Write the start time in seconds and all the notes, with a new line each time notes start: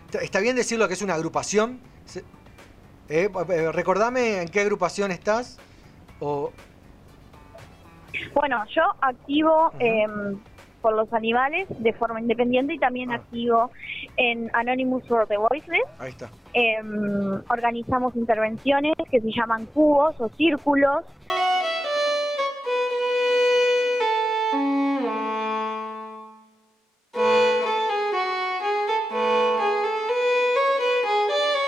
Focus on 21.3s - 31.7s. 21.36 F#5
21.63 E5
21.87 D5
22.38 C#5
22.65 B4
22.93 B4
24.00 A4
24.52 C#4
25.05 A3
27.16 A3 B4
27.66 A4
27.89 G#4
28.15 F#4
28.62 G#4
28.88 A4
29.12 A3 B4
29.60 G#4
29.84 A4
30.09 B4
30.56 C#5
30.80 B4
31.06 G#4
31.31 D5
31.55 C#5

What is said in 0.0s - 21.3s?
¿Está bien decirlo que es una agrupación? Eh, eh, recordame en qué agrupación estás. O, Bueno, yo activo em, por los animales de forma independiente y también Ah. activo en Anonymous for the Voiceless. ahí está. Em, organizamos intervenciones que se llaman cubos o círculos